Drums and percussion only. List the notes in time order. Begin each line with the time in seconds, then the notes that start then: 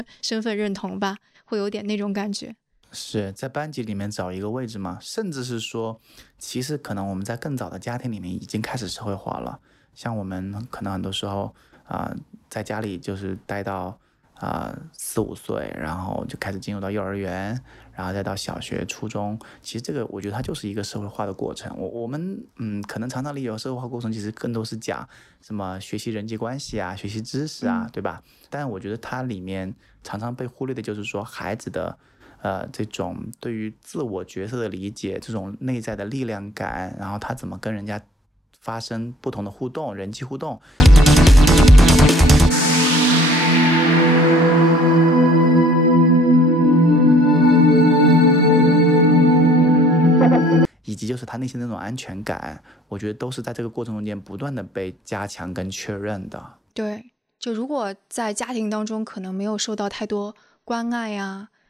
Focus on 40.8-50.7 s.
40.86 kick, closed hi-hat
40.96 closed hi-hat
41.06 open hi-hat, ride
41.17 closed hi-hat
41.27 kick, snare, closed hi-hat
41.37 closed hi-hat
41.47 open hi-hat, ride
41.58 closed hi-hat
41.68 kick, closed hi-hat
41.78 snare, closed hi-hat
41.88 open hi-hat, ride
41.99 closed hi-hat
42.09 snare, closed hi-hat
42.19 closed hi-hat
42.29 open hi-hat, ride
42.40 closed hi-hat
42.50 crash